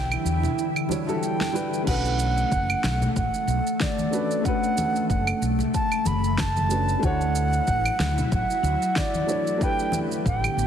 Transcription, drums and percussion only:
0.12 claves, shaker
0.26 shaker
0.43 low conga, shaker
0.59 shaker
0.76 claves, shaker
0.89 high conga, shaker
1.09 shaker
1.23 shaker
1.40 snare, high conga
1.56 shaker
1.74 shaker
1.87 kick, crash, shaker
2.05 shaker
2.19 shaker
2.38 shaker
2.52 kick, shaker
2.70 claves, shaker
2.84 snare, shaker
3.02 low conga, shaker
3.16 kick, shaker
3.34 shaker
3.48 shaker
3.67 shaker
3.80 kick, snare, shaker
3.98 high conga, shaker
4.13 shaker
4.31 shaker
4.45 kick, shaker
4.63 shaker
4.77 high conga, shaker
4.96 shaker
5.10 kick, shaker
5.27 claves, shaker
5.42 shaker
5.59 low conga, shaker
5.74 kick, shaker
5.92 claves, shaker
6.05 high conga, shaker
6.24 shaker
6.38 kick, snare, shaker
6.56 high conga, shaker
6.70 shaker
6.88 shaker
7.03 kick, shaker
7.21 shaker
7.35 shaker
7.53 shaker
7.67 kick, shaker
7.85 claves, shaker
8.00 snare, shaker
8.18 low conga, shaker
8.32 kick, shaker
8.50 shaker
8.64 shaker
8.82 shaker
8.96 kick, snare, shaker
9.14 high conga, shaker
9.29 shaker
9.47 shaker
9.61 kick, shaker
9.79 shaker
9.92 high conga, shaker
10.12 shaker
10.26 kick, shaker
10.44 claves, shaker
10.59 shaker

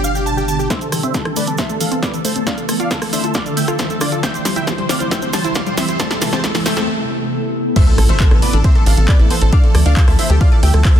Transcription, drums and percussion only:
0.04 cabasa
0.15 cabasa
0.27 cabasa
0.38 cabasa
0.48 cabasa
0.59 cabasa
0.70 kick, snare, closed hi-hat, cabasa
0.81 closed hi-hat, cabasa
0.92 cross-stick, open hi-hat, cabasa
1.03 closed hi-hat, cabasa
1.14 kick, snare, closed hi-hat, cabasa
1.25 cross-stick, closed hi-hat
1.36 open hi-hat, cabasa
1.47 closed hi-hat, cabasa
1.57 kick, snare, closed hi-hat, cabasa
1.69 closed hi-hat, cabasa
1.81 open hi-hat, cabasa
1.92 closed hi-hat, cabasa
2.03 kick, snare, closed hi-hat, cabasa
2.14 closed hi-hat, cabasa
2.25 open hi-hat, cabasa
2.36 closed hi-hat, cabasa
2.47 kick, snare, closed hi-hat, cabasa
2.58 closed hi-hat, cabasa
2.69 cross-stick, open hi-hat, cabasa
2.80 closed hi-hat, cabasa
2.91 kick, snare, closed hi-hat, cabasa
3.02 cross-stick, open hi-hat, cabasa
3.13 open hi-hat, cabasa
3.24 closed hi-hat, cabasa
3.34 kick, snare, closed hi-hat, cabasa
3.46 closed hi-hat, cabasa
3.57 open hi-hat, cabasa
3.68 cross-stick, closed hi-hat, cabasa
3.79 kick, snare, closed hi-hat, cabasa
3.90 closed hi-hat, cabasa
4.01 cross-stick, open hi-hat, cabasa
4.12 closed hi-hat, cabasa
4.23 kick, snare, closed hi-hat, cabasa
4.34 closed hi-hat, cabasa
4.45 snare, open hi-hat, cabasa
4.56 closed hi-hat, cabasa
4.67 kick, snare, closed hi-hat, cabasa
4.78 closed hi-hat
4.89 snare, open hi-hat, cabasa
5.00 closed hi-hat, cabasa
5.11 kick, snare, closed hi-hat, cabasa
5.22 closed hi-hat, cabasa
5.33 snare, open hi-hat, cabasa
5.44 closed hi-hat, cabasa
5.55 kick, snare, closed hi-hat, cabasa
5.66 closed hi-hat, cabasa
5.77 snare, open hi-hat, cabasa
5.88 closed hi-hat, cabasa
5.99 kick, snare, closed hi-hat, cabasa
6.11 snare, closed hi-hat, cabasa
6.22 snare, open hi-hat, cabasa
6.32 snare, closed hi-hat, cabasa
6.44 kick, snare, closed hi-hat, cabasa
6.55 snare, open hi-hat, cabasa
6.66 snare, open hi-hat, cabasa
6.77 snare, closed hi-hat, cabasa
7.76 kick, closed hi-hat, crash
7.87 closed hi-hat
7.98 cross-stick, open hi-hat
8.09 closed hi-hat
8.20 kick, clap, closed hi-hat
8.31 cross-stick, closed hi-hat
8.42 open hi-hat
8.53 closed hi-hat
8.64 kick, closed hi-hat
8.75 closed hi-hat
8.86 open hi-hat
8.97 closed hi-hat
9.08 kick, clap, closed hi-hat
9.19 closed hi-hat
9.30 open hi-hat
9.41 closed hi-hat
9.53 kick, closed hi-hat
9.64 closed hi-hat
9.75 cross-stick, open hi-hat
9.86 closed hi-hat
9.97 kick, clap, closed hi-hat
10.08 cross-stick, open hi-hat
10.19 open hi-hat
10.30 closed hi-hat
10.41 kick, closed hi-hat
10.52 closed hi-hat
10.63 open hi-hat
10.74 cross-stick, closed hi-hat
10.85 kick, clap, closed hi-hat
10.96 closed hi-hat

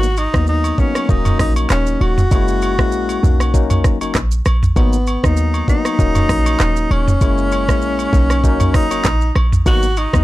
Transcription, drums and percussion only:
0.03 shaker
0.17 high agogo, shaker
0.34 kick, cross-stick, shaker
0.47 shaker
0.64 high agogo, shaker
0.78 kick, shaker
0.95 cross-stick, high agogo, shaker
1.09 kick, shaker
1.25 mid tom, high agogo, shaker
1.39 kick, cross-stick, open hi-hat, shaker
1.56 high agogo, shaker
1.70 cross-stick, clap, shaker
1.86 shaker
2.01 high agogo
2.18 mid tom, shaker
2.31 kick, high agogo, shaker
2.48 shaker
2.62 high agogo, shaker
2.79 kick, cross-stick, shaker
2.92 shaker
3.09 high agogo, shaker
3.23 mid tom, shaker
3.40 cross-stick, high agogo, shaker
3.54 kick, shaker
3.70 mid tom, high agogo, shaker
3.84 kick, cross-stick, shaker
4.01 high agogo, shaker
4.15 kick, cross-stick, clap, shaker
4.31 shaker
4.45 cross-stick, high agogo, shaker
4.63 mid tom, shaker
4.76 kick, high agogo, shaker
4.93 shaker
5.07 high agogo, shaker
5.24 kick, cross-stick, shaker
5.37 shaker
5.54 high agogo, shaker
5.68 kick, shaker
5.85 cross-stick, high agogo, shaker
5.99 kick, shaker
6.15 mid tom, high agogo, shaker
6.29 kick, cross-stick, open hi-hat, shaker
6.46 high agogo, shaker
6.60 cross-stick, clap, shaker
6.76 shaker
6.91 high agogo
7.08 mid tom, shaker
7.21 kick, high agogo, shaker
7.38 shaker
7.52 high agogo, shaker
7.69 kick, cross-stick, shaker
7.82 shaker
7.99 high agogo, shaker
8.13 kick, shaker
8.30 cross-stick, high agogo, shaker
8.44 kick, shaker
8.60 mid tom, high agogo, shaker
8.74 kick, cross-stick, open hi-hat, shaker
8.91 high agogo, shaker
9.05 kick, cross-stick, clap, shaker
9.21 shaker
9.35 cross-stick, high agogo
9.52 mid tom, shaker
9.66 kick, high agogo, shaker
9.83 shaker
9.96 high agogo, shaker
10.13 kick, cross-stick, shaker

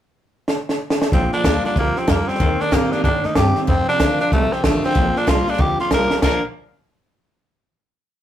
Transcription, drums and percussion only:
0.48 snare
0.69 snare
0.90 snare
1.02 snare
1.12 kick, snare
1.32 snare
1.44 kick, snare, hi-hat pedal
1.64 snare
1.76 kick, snare
1.96 snare
2.08 kick, snare, hi-hat pedal
2.28 snare
2.35 snare
2.40 kick, snare
2.60 snare
2.72 kick, snare, hi-hat pedal
2.92 snare
3.04 kick, snare
3.23 snare
3.35 kick, snare, hi-hat pedal
3.55 snare
3.68 kick, snare
3.88 snare
4.00 kick, snare, hi-hat pedal
4.20 snare
4.32 kick, snare
4.52 snare
4.64 kick, snare, hi-hat pedal
4.83 snare
4.90 snare
4.96 kick, snare
5.16 snare
5.28 kick, snare, hi-hat pedal
5.47 snare
5.53 snare
5.59 kick, snare
5.79 snare
5.91 kick, snare, hi-hat pedal
6.10 snare
6.22 kick, snare, crash

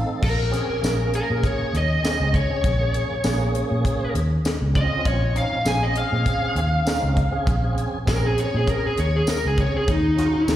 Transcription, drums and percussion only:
0.23 kick, crash
0.53 snare, closed hi-hat
0.84 snare, closed hi-hat, tambourine
1.13 closed hi-hat
1.44 kick, closed hi-hat
1.74 closed hi-hat
2.05 snare, closed hi-hat, tambourine
2.34 kick, closed hi-hat
2.64 kick, closed hi-hat
2.94 closed hi-hat
3.24 snare, closed hi-hat, tambourine
3.55 closed hi-hat
3.85 kick, closed hi-hat
4.15 closed hi-hat
4.45 snare, closed hi-hat, tambourine
4.75 kick, closed hi-hat
5.05 kick, closed hi-hat
5.36 closed hi-hat
5.66 snare, closed hi-hat, tambourine
5.95 closed hi-hat
6.26 kick, closed hi-hat
6.56 closed hi-hat
6.87 snare, closed hi-hat, tambourine
7.17 kick, closed hi-hat
7.47 kick, closed hi-hat
7.78 closed hi-hat
8.07 kick, snare, closed hi-hat, tambourine
8.38 closed hi-hat
8.67 kick, closed hi-hat
8.97 closed hi-hat
9.27 snare, closed hi-hat, tambourine
9.57 kick, closed hi-hat
9.88 kick, closed hi-hat
10.18 snare, closed hi-hat
10.48 snare, closed hi-hat, tambourine

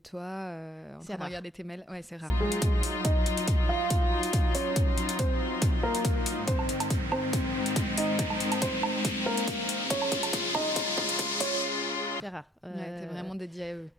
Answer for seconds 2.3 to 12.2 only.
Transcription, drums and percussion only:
2.52 closed hi-hat
2.62 kick, closed hi-hat
2.83 open hi-hat
3.05 kick, closed hi-hat
3.26 closed hi-hat
3.37 closed hi-hat
3.48 kick, closed hi-hat
3.90 kick, closed hi-hat
4.23 closed hi-hat
4.33 kick, closed hi-hat
4.55 open hi-hat
4.76 kick, closed hi-hat
4.98 closed hi-hat
5.09 closed hi-hat
5.19 kick, closed hi-hat
5.62 kick, closed hi-hat
5.95 closed hi-hat
6.05 kick, closed hi-hat
6.26 open hi-hat
6.48 kick, closed hi-hat
6.59 low woodblock
6.69 closed hi-hat
6.80 closed hi-hat, low woodblock
6.90 kick, closed hi-hat
7.12 low woodblock
7.33 kick, closed hi-hat
7.66 closed hi-hat
7.76 kick, closed hi-hat
7.98 open hi-hat
8.19 kick, closed hi-hat
8.30 low woodblock
8.40 closed hi-hat
8.52 closed hi-hat, low woodblock
8.62 kick, closed hi-hat
8.83 low woodblock
9.05 kick, closed hi-hat
9.37 closed hi-hat
9.48 kick, closed hi-hat
9.69 open hi-hat
9.90 kick, closed hi-hat
10.02 low woodblock
10.12 kick, closed hi-hat
10.23 closed hi-hat, low woodblock
10.33 kick, closed hi-hat
10.55 kick, low woodblock
10.76 kick, closed hi-hat
10.98 kick
11.09 closed hi-hat
11.19 kick, closed hi-hat
11.40 kick, open hi-hat

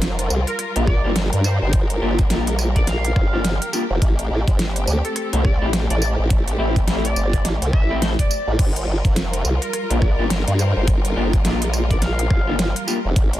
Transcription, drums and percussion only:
0.02 snare, closed hi-hat
0.19 closed hi-hat
0.30 tambourine
0.47 closed hi-hat
0.59 cross-stick, closed hi-hat
0.76 closed hi-hat
0.87 kick, cross-stick
1.16 snare, closed hi-hat
1.33 closed hi-hat
1.44 cross-stick, tambourine
1.73 kick, closed hi-hat
1.90 closed hi-hat
2.19 kick, closed hi-hat
2.30 snare, closed hi-hat
2.47 closed hi-hat
2.59 cross-stick, tambourine
2.76 kick, closed hi-hat
2.87 snare, closed hi-hat
3.05 closed hi-hat
3.16 kick, cross-stick
3.44 snare, closed hi-hat
3.62 closed hi-hat
3.73 tambourine
4.02 kick, closed hi-hat
4.19 closed hi-hat
4.48 kick, closed hi-hat
4.59 snare, closed hi-hat
4.76 closed hi-hat
4.88 tambourine
5.05 closed hi-hat
5.16 cross-stick, closed hi-hat
5.33 closed hi-hat
5.45 kick, cross-stick
5.73 snare, closed hi-hat
5.90 closed hi-hat
6.02 cross-stick, tambourine
6.30 kick, closed hi-hat
6.48 closed hi-hat
6.76 kick, closed hi-hat
6.88 snare, closed hi-hat
7.05 closed hi-hat
7.16 cross-stick, tambourine
7.26 cross-stick
7.33 kick, cross-stick, closed hi-hat
7.45 snare, closed hi-hat
7.62 closed hi-hat
7.73 kick, cross-stick
8.02 snare, closed hi-hat
8.19 kick, closed hi-hat
8.31 tambourine
8.59 kick, closed hi-hat, crash
8.76 closed hi-hat
9.05 kick, closed hi-hat
9.16 snare, closed hi-hat
9.34 closed hi-hat
9.45 tambourine
9.62 closed hi-hat
9.73 cross-stick, closed hi-hat
9.91 closed hi-hat
10.02 kick, cross-stick
10.30 snare, closed hi-hat
10.48 closed hi-hat
10.59 cross-stick, tambourine
10.88 kick, closed hi-hat
11.05 closed hi-hat
11.33 kick, closed hi-hat
11.45 snare, closed hi-hat
11.62 closed hi-hat
11.73 cross-stick, tambourine
11.91 kick, closed hi-hat
12.02 snare, closed hi-hat
12.19 closed hi-hat
12.30 kick, cross-stick
12.59 snare, closed hi-hat
12.76 closed hi-hat
12.88 tambourine
13.16 kick, closed hi-hat
13.33 closed hi-hat

